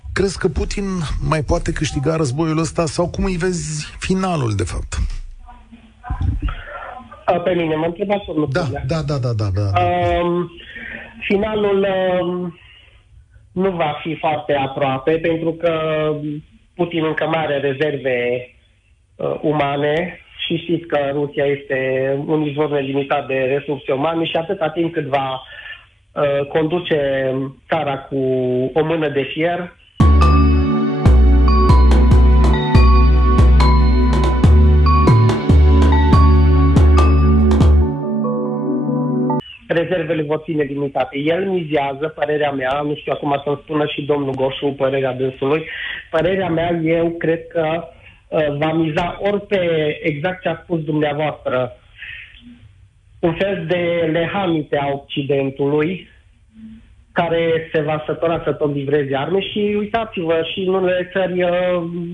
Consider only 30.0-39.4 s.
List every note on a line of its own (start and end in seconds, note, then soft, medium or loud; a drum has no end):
30.00 30.61 D2 loud
30.00 31.02 D3 medium
30.00 34.40 A3 medium
30.00 31.02 C#4 medium
30.00 34.40 F#4 medium
30.00 30.17 C#6 loud
30.00 cajon bass medium
30.00 cajon slap loud
30.21 30.61 D6 loud
30.21 cajon slap loud
30.42 cajon slap soft
31.06 31.66 B1 loud
31.06 34.40 D3 medium
31.06 34.40 B3 medium
31.06 cajon bass loud
31.27 cajon slap soft
31.48 31.68 C#6 medium
31.48 cajon slap soft
31.69 32.10 B1 loud
31.69 32.50 B5 medium
31.69 cajon bass medium
31.69 cajon slap medium
31.91 cajon slap loud
32.11 32.52 B1 loud
32.11 cajon bass loud
32.33 cajon slap soft
32.44 cajon slap loud
32.53 32.74 A5 medium
32.53 cajon slap soft
32.75 33.35 B1 loud
32.75 33.55 C#6 loud
32.75 cajon bass loud
32.96 cajon slap soft
33.17 cajon slap soft
33.38 34.40 B1 loud
33.38 cajon bass medium
33.38 cajon slap medium
33.60 34.40 B5 medium
33.60 cajon slap loud
33.80 cajon slap soft
34.02 cajon slap soft
34.13 cajon slap loud
34.24 cajon slap loud
34.44 35.04 D2 loud
34.44 37.78 D3 medium
34.44 37.78 A3 medium
34.44 37.78 C#4 medium
34.44 37.78 F#4 medium
34.44 cajon bass loud
34.65 cajon slap soft
34.86 35.06 C#6 medium
34.86 cajon slap soft
35.07 35.27 A2 loud
35.07 35.88 B5 medium
35.07 cajon bass medium
35.07 cajon slap loud
35.29 cajon slap loud
35.49 36.10 D2 loud
35.49 cajon bass medium
35.71 cajon slap soft
35.82 cajon slap loud
35.91 36.12 A5 medium
35.91 cajon slap soft
36.13 36.73 D2 loud
36.13 36.93 C#6 loud
36.13 cajon bass loud
36.34 cajon slap soft
36.55 cajon slap soft
36.76 37.57 D2 loud
36.76 cajon bass medium
36.76 cajon slap loud
36.97 37.37 D6 medium
36.97 cajon slap loud
37.18 cajon slap soft
37.40 cajon slap soft
37.51 cajon slap loud
37.60 37.81 D2 loud
37.60 cajon bass loud
37.60 cajon slap medium
37.81 39.40 D3 medium
37.81 39.40 A3 medium
37.81 39.40 B3 medium
37.81 39.40 F#4 medium
37.81 39.08 A5 medium
38.03 39.28 D5 medium
38.24 39.40 B4 medium
38.24 38.44 C#6 medium
38.45 39.26 B5 medium
38.67 39.40 D4 medium
38.88 39.40 B3 medium
39.29 39.40 D5 medium
39.29 39.40 A5 medium